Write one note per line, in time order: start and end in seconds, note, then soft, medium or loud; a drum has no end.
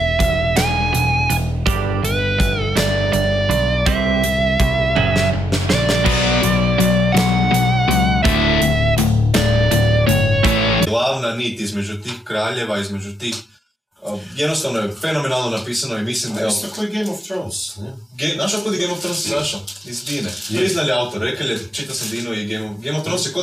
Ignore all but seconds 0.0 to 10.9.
0.00 0.17 E1 medium
0.00 0.16 E2 medium
0.00 0.17 B2 medium
0.00 0.62 E5 medium
0.19 0.55 E1 medium
0.19 0.53 E2 medium
0.19 0.53 B2 medium
0.19 kick medium
0.19 closed hi-hat medium
0.56 0.92 E1 medium
0.56 0.89 E2 medium
0.56 0.90 B2 medium
0.56 1.35 G#5 medium
0.56 snare loud
0.56 closed hi-hat medium
0.93 1.28 E1 medium
0.93 1.26 E2 medium
0.93 1.26 B2 medium
0.93 closed hi-hat medium
1.29 1.65 E1 medium
1.29 1.63 E2 medium
1.29 1.63 B2 medium
1.29 closed hi-hat medium
1.66 2.01 G2 medium
1.66 2.01 D3 medium
1.66 2.01 G3 medium
1.66 kick loud
1.66 closed hi-hat medium
2.02 2.38 G1 medium
2.02 2.36 G2 medium
2.02 2.36 D3 medium
2.02 2.59 B4 medium
2.02 closed hi-hat medium
2.38 2.75 G1 medium
2.38 2.72 G2 medium
2.38 2.72 D3 medium
2.38 kick medium
2.38 closed hi-hat medium
2.59 2.77 A4 medium
2.75 3.10 G1 medium
2.75 3.09 G2 medium
2.75 3.09 D3 medium
2.75 3.12 D5 medium
2.75 snare loud
2.75 closed hi-hat medium
3.12 3.48 G1 medium
3.12 3.46 G2 medium
3.12 3.46 D3 medium
3.12 3.88 D5 medium
3.12 closed hi-hat medium
3.49 3.84 B1 medium
3.49 3.82 G2 medium
3.49 3.83 D3 medium
3.49 closed hi-hat soft
3.86 4.21 C3 medium
3.86 4.21 G3 medium
3.86 4.21 C4 medium
3.86 5.29 E5 medium
3.86 kick loud
3.86 closed hi-hat medium
4.24 4.56 C3 medium
4.24 4.56 G3 medium
4.24 closed hi-hat medium
4.60 4.94 C2 medium
4.60 4.93 C3 medium
4.60 4.93 G3 medium
4.60 kick medium
4.60 closed hi-hat medium
4.96 5.31 F#1 medium
4.96 5.30 F#2 medium
4.96 5.31 C#3 medium
4.96 5.31 F#3 medium
4.96 high tom medium
5.16 snare medium
5.33 5.68 F#1 medium
5.33 5.66 F#2 medium
5.33 5.66 C#3 medium
5.52 snare medium
5.69 6.05 A#1 medium
5.69 6.02 F#2 medium
5.69 6.02 C#3 medium
5.69 7.12 D5 medium
5.69 snare medium
5.89 snare medium
6.04 6.39 B2 medium
6.04 6.40 F#3 medium
6.04 6.40 B3 medium
6.04 kick loud
6.04 crash loud
6.41 6.76 B1 medium
6.41 6.75 B2 medium
6.41 6.75 F#3 medium
6.41 closed hi-hat medium
6.78 7.12 B1 medium
6.78 7.11 B2 medium
6.78 7.12 F#3 medium
6.78 closed hi-hat medium
7.12 7.48 B1 medium
7.12 7.48 B2 medium
7.12 7.48 F#3 medium
7.12 8.22 F#5 loud
7.17 snare loud
7.17 closed hi-hat medium
7.51 7.85 B1 medium
7.51 7.85 B2 medium
7.51 7.85 F#3 medium
7.51 closed hi-hat medium
7.88 8.21 C#2 medium
7.88 8.21 B2 medium
7.88 8.21 F#3 medium
7.88 closed hi-hat medium
8.23 8.58 D1 medium
8.23 8.59 D2 medium
8.23 8.59 A2 medium
8.23 8.60 D3 medium
8.23 8.93 E5 medium
8.23 kick loud
8.23 closed hi-hat medium
8.61 8.94 D1 medium
8.61 8.95 D2 medium
8.61 8.95 A2 medium
8.61 closed hi-hat medium
8.97 9.30 D1 medium
8.97 9.31 D2 medium
8.97 9.32 A2 medium
8.97 closed hi-hat medium
9.34 9.68 D1 medium
9.34 9.68 D2 medium
9.34 9.68 A2 medium
9.34 10.06 D5 medium
9.34 snare loud
9.34 closed hi-hat medium
9.71 10.04 D1 medium
9.71 10.04 D2 medium
9.71 10.04 A2 medium
9.71 closed hi-hat medium
10.06 10.41 G1 medium
10.06 10.40 D2 medium
10.06 10.40 A2 medium
10.06 10.86 C#5 medium
10.06 closed hi-hat medium
10.43 10.77 A1 medium
10.43 10.78 A2 medium
10.43 10.78 E3 medium
10.43 10.79 A3 loud
10.43 kick loud
10.43 closed hi-hat medium
10.80 10.86 A1 medium
10.80 10.86 A2 medium
10.80 10.86 E3 medium
10.80 closed hi-hat medium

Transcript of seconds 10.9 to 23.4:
glavna nit između tih kraljeva, između tih jednostavno je fenomenalno napisano i mislim da je... Isto koji Game of Thrones, ne? Ge- Znaš kako je Game of Thrones izašao? Iz Dine. Priznali autor, rekao je, čitao sam Dinu i Game of, Game of Thrones je ko